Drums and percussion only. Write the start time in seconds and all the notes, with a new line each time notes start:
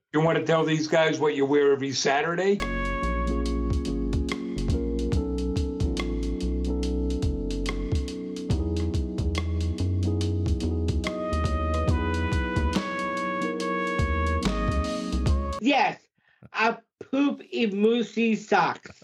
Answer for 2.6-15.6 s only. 2.62 cross-stick
2.85 closed hi-hat
3.03 closed hi-hat
3.27 closed hi-hat
3.46 closed hi-hat
3.70 kick, closed hi-hat
3.85 closed hi-hat
4.13 kick, closed hi-hat
4.29 cross-stick, closed hi-hat
4.58 closed hi-hat
4.68 kick, closed hi-hat
4.99 closed hi-hat
5.12 kick, closed hi-hat
5.38 closed hi-hat
5.56 kick, closed hi-hat
5.80 kick, closed hi-hat
5.97 cross-stick, closed hi-hat
6.23 closed hi-hat
6.41 closed hi-hat
6.65 closed hi-hat
6.83 closed hi-hat
7.10 closed hi-hat
7.22 kick, closed hi-hat
7.51 closed hi-hat
7.66 cross-stick, closed hi-hat
7.92 kick, closed hi-hat
8.08 closed hi-hat
8.36 closed hi-hat
8.50 kick, closed hi-hat
8.77 cross-stick, closed hi-hat
8.94 kick, closed hi-hat
9.18 kick, closed hi-hat
9.35 cross-stick, closed hi-hat
9.61 closed hi-hat
9.78 closed hi-hat
10.03 closed hi-hat
10.21 closed hi-hat
10.46 kick, closed hi-hat
10.60 closed hi-hat
10.88 kick, closed hi-hat
11.04 cross-stick, closed hi-hat
11.33 closed hi-hat
11.44 kick, closed hi-hat
11.74 cross-stick, closed hi-hat
11.88 kick, closed hi-hat
12.14 closed hi-hat
12.32 kick, closed hi-hat
12.56 kick, closed hi-hat
12.73 snare, clap, closed hi-hat
12.99 closed hi-hat
13.17 closed hi-hat
13.42 closed hi-hat
13.60 closed hi-hat
13.87 closed hi-hat
13.99 kick, closed hi-hat
14.27 closed hi-hat
14.43 snare, clap, closed hi-hat
14.68 kick, closed hi-hat
14.84 open hi-hat
15.12 closed hi-hat
15.26 kick, closed hi-hat
15.53 closed hi-hat